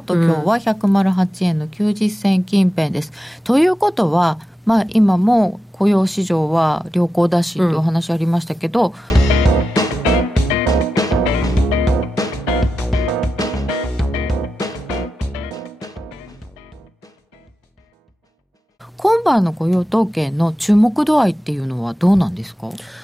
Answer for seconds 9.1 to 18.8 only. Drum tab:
CC |x---------------|----------------|----------------|----------------|
HH |--x-xxx-x-xxx-o-|x-x-xxo-x-xxx-o-|x-x-xxx-x-xxx-o-|x-x-xxo-x-x-----|
SD |----o-o---o-o--o|----o----o--ooo-|----o-o---o-o--o|----o----o--o-oo|
BD |o-o-----o----o--|o-o----o-o-o----|o-o-----o----o--|o-o----o-o-o----|